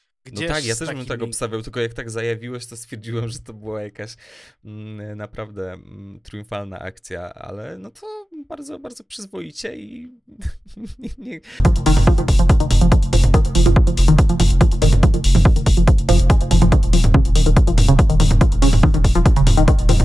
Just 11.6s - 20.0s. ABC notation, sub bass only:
X:1
M:4/4
L:1/16
Q:1/4=142
K:Ebdor
V:1 name="Sub bass" clef=bass
z F,,, F,,, F,,, z F,,, F,,, F,,, z F,,, F,,, F,,, z F,,, F,,, F,,, | z F,,, F,,, F,,, z F,,, F,,, F,,, z F,,, F,,, F,,, z F,,, F,,, F,,, | z F,,, F,,, F,,, z F,,, F,,, F,,, z F,,, F,,, F,,, z F,,, F,,, F,,, | z E,,, E,,, E,,, z E,,, E,,, E,,, z E,,, E,,, E,,, z E,,, E,,, E,,, |
z E,,, E,,, E,,, z E,,, E,,, E,,, z E,,, E,,, E,,, z E,,, E,,, E,,, |]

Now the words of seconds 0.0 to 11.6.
no tak, ja też bym tak obstawiał, tylko jak tak zajawiłeś, to stwierdziłem, że to była jakaś mm, naprawdę mm, triumfalna akcja, ale no to bardzo, bardzo przyzwoicie i nie, nie,